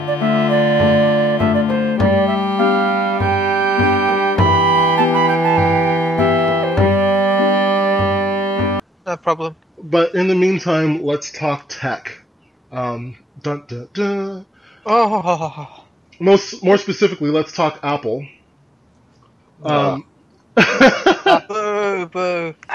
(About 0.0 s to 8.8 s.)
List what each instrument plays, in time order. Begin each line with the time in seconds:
Already playing: cello D3, harp D3 A3 D4 F4, violin F4
0.08 recorder D5
0.20 harp A3 D4 F4, recorder E5
0.50 recorder D5
0.80 harp A3, frame drum
1.39 harp A3 D4 F4, recorder E5, frame drum
1.55 recorder D5
1.69 recorder C5, frame drum
1.99 harp G3, cello G3, violin G4, recorder D5, frame drum
2.28 recorder E5
2.59 harp B3 D4 G4, recorder F5
3.19 violin G4, recorder G5, frame drum
3.77 harp B3 D4, frame drum
3.83 harp G4
4.09 frame drum
4.38 cello E3, harp E3, violin G4, recorder B5, frame drum
4.97 harp B3 E4 G4, recorder A5
5.14 recorder B5
5.29 recorder G5
5.44 recorder A5
5.57 violin G4, recorder G5, frame drum
6.17 harp B3 E4 G4, violin G4, recorder E5, frame drum
6.48 frame drum
6.63 recorder C5
6.77 harp G3, cello G3, violin G4, recorder D5, frame drum
7.38 harp B3 D4 G4
7.99 frame drum
8.57 harp B3 D4 G4, frame drum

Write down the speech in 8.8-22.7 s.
No problem. But in the meantime, let's talk tech. Um, dun, dun, dun. Oh. Most more specifically, let's talk Apple. Um, boo, boo.